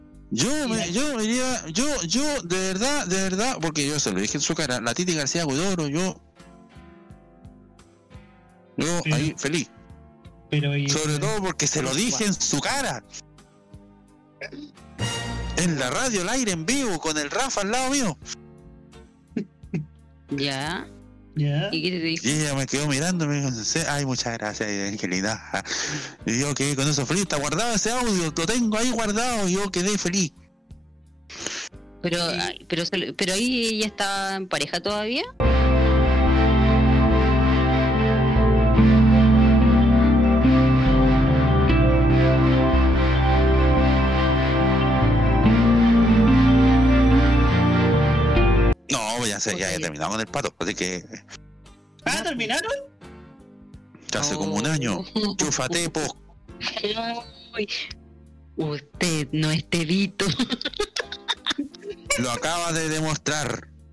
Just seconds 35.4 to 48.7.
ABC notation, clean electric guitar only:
X:1
M:4/4
L:1/16
Q:1/4=72
K:Cmix
V:1 name="Clean electric guitar"
C, E G E A, G C E C, E G E A, G C E | C, E G E G, G D E C, E G E G, G D E | C, E G E G, G D E C, E G E G, G D E | B,, D G D F, G B, D B,, D G D F, G B, D |]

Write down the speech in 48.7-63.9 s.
No, ya sé, ya he Ok. terminado con el pato, así que Ah, ¿terminaron? ya hace como un Oh. año. Chúfate, po. Ay, Usted no es telito. Lo acaba de demostrar.